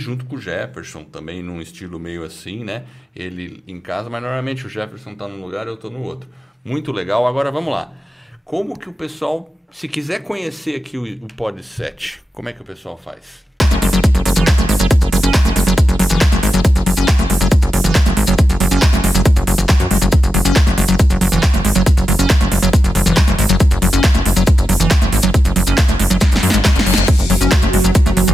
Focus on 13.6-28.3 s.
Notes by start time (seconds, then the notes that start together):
13.60 F#3, kick, clap, closed hi-hat
13.71 F#1 A3, closed hi-hat, maracas
13.82 F#1 G#3, open hi-hat
13.93 F#1 F#3, closed hi-hat, maracas
14.04 G#3, kick, closed hi-hat, maracas
14.15 F#1, closed hi-hat, maracas
14.25 F#1 F#3, open hi-hat
14.36 F#1 E3, closed hi-hat, maracas
14.47 F#3, kick, clap, closed hi-hat, maracas
14.58 F#1 A3, closed hi-hat, maracas
14.69 G#1 G#3, open hi-hat
14.79 F#1 F#3, closed hi-hat, maracas
14.91 F#3, kick, closed hi-hat, maracas
15.01 F#1, closed hi-hat, maracas
15.12 F#1 F#3, open hi-hat
15.23 F#1 C#4, closed hi-hat, maracas
15.34 F#3, kick, clap, closed hi-hat, maracas
15.45 F#1 A3, closed hi-hat, maracas
15.56 F#1 G#3, open hi-hat
15.67 F#1 F#3, closed hi-hat, maracas
15.78 G#3, kick, closed hi-hat, maracas
15.89 F#1, closed hi-hat, maracas
15.99 F#1 F#3, open hi-hat
16.10 F#1 E3, closed hi-hat, maracas
16.21 F#3, kick, clap, closed hi-hat, maracas
16.32 F#1 A3, closed hi-hat, maracas
16.43 G#1 G#3, open hi-hat
16.54 F#1 F#3, closed hi-hat, maracas
16.65 F#3, kick, closed hi-hat, maracas
16.75 F#1, closed hi-hat, maracas
16.86 F#1 F#3, open hi-hat
16.97 F#1 C#4, closed hi-hat, maracas
17.08 F#3, kick, clap, closed hi-hat, maracas
17.19 F#1 A3, closed hi-hat, maracas
17.30 F#1 G#3, open hi-hat
17.41 F#1 F#3, closed hi-hat, maracas
17.51 G#3, kick, closed hi-hat, maracas
17.62 F#1, closed hi-hat, maracas
17.73 F#1 F#3, open hi-hat
17.84 F#1 E3, closed hi-hat, maracas
17.95 F#3, kick, clap, closed hi-hat, maracas
18.06 F#1 A3, closed hi-hat, maracas
18.17 G#1 G#3, open hi-hat
18.27 F#1 F#3, closed hi-hat, maracas
18.38 F#3, kick, closed hi-hat, maracas
18.49 F#1, closed hi-hat, maracas
18.60 F#1 F#3, open hi-hat
18.71 F#1 C#4, closed hi-hat, maracas
18.82 F#3, kick, clap, closed hi-hat, maracas
18.93 F#1 A3, closed hi-hat, maracas
19.04 F#1 G#3, open hi-hat
19.15 F#1 F#3, closed hi-hat, maracas
19.25 G#3, kick, closed hi-hat, maracas
19.36 F#1, closed hi-hat, maracas
19.47 F#1 F#3, open hi-hat
19.58 F#1 E3, closed hi-hat, maracas
19.69 F#3, kick, clap, closed hi-hat, maracas
19.80 F#2 E3, closed hi-hat, maracas
19.91 F#1 G#3, open hi-hat
20.02 F#1 F#3, maracas
20.12 F#3, kick, closed hi-hat, maracas
20.23 F#1, closed hi-hat, maracas
20.34 F#1 F#3, open hi-hat
20.45 F#1 C#4, closed hi-hat, maracas
20.55 F#3, kick, clap, closed hi-hat, maracas
20.67 F#1 A3, closed hi-hat, maracas
20.78 F#1 G#3, open hi-hat
20.88 F#1 F#3, closed hi-hat, maracas
20.99 G#3, kick, closed hi-hat, maracas
21.10 F#1, closed hi-hat, maracas
21.21 F#1 F#3, open hi-hat
21.32 F#1 E3, closed hi-hat, maracas
21.43 F#3, kick, clap, closed hi-hat, maracas
21.54 F#1 A3, closed hi-hat, maracas
21.65 G#1 G#3, open hi-hat
21.75 F#1 F#3, closed hi-hat, maracas
21.86 F#3, kick, closed hi-hat, maracas
21.97 F#1, closed hi-hat, maracas
22.08 F#1 F#3, open hi-hat
22.19 F#1 C#4, closed hi-hat, maracas
22.30 F#3, kick, clap, closed hi-hat, maracas
22.40 F#1 A3, closed hi-hat, maracas
22.52 F#1 G#3, open hi-hat
22.62 F#1 F#3, closed hi-hat, maracas
22.73 G#3, kick, closed hi-hat, maracas
22.84 F#1, closed hi-hat, maracas
22.95 F#1 F#3, open hi-hat
23.06 F#1 E3, closed hi-hat, maracas
23.16 F#3, kick, clap, closed hi-hat, maracas
23.27 F#1 A3, closed hi-hat, maracas
23.39 G#1 G#3, open hi-hat
23.49 F#1 F#3, closed hi-hat, maracas
23.60 F#3, kick, closed hi-hat, maracas
23.71 F#1, closed hi-hat, maracas
23.82 F#1 F#3, open hi-hat
23.93 F#1 C#4, closed hi-hat, maracas
24.04 F#3, kick, clap, closed hi-hat, maracas
24.14 F#1 A3, closed hi-hat, maracas
24.25 F#1 G#3, open hi-hat
24.36 F#1 F#3, closed hi-hat, maracas
24.47 G#3, kick, closed hi-hat, maracas
24.58 F#1, closed hi-hat, maracas
24.69 F#1 F#3, open hi-hat
24.80 F#1 E3, maracas
24.91 F#3, kick, clap, closed hi-hat, maracas
25.02 F#1 A3, closed hi-hat, maracas
25.12 G#1 G#3, open hi-hat
25.23 F#1 F#3, closed hi-hat, maracas
25.34 F#3, kick, closed hi-hat, maracas
25.45 F#1, closed hi-hat, maracas
25.56 F#1 F#3, open hi-hat
25.67 F#1 C#4, closed hi-hat, maracas
25.78 F#3, kick, clap, closed hi-hat, maracas
25.88 F#1 A3, closed hi-hat, maracas
25.99 F#1 G#3, open hi-hat
26.10 F#1 F#3, closed hi-hat, maracas
26.21 G#3, kick, snare, closed hi-hat, reverse cymbal, maracas
26.31 F#1, closed hi-hat, maracas
26.36 snare
26.43 F#2 F#3, open hi-hat
26.50 G#1 G#3, snare, closed hi-hat, maracas
26.65 G#3, kick, snare, clap, closed hi-hat, maracas
26.75 F#1 C#4, snare, closed hi-hat, maracas
26.86 F#1 F#3, open hi-hat
26.94 F#1 G#3, snare, closed hi-hat, maracas
27.08 F#3 F#4, kick, closed hi-hat, crash, maracas
27.19 F#1, closed hi-hat, maracas
27.30 F#1 F#3, open hi-hat
27.41 F#1 C#4, closed hi-hat, maracas
27.51 F#3, kick, clap, closed hi-hat, maracas
27.62 F#1 A3, closed hi-hat, maracas
27.73 F#1 G#3, open hi-hat
27.84 F#1 F#3, closed hi-hat, maracas
27.95 G#3, kick, closed hi-hat, maracas
28.06 F#1 A3, closed hi-hat, maracas
28.17 F#1 F#3, open hi-hat
28.28 F#1 E3, closed hi-hat, maracas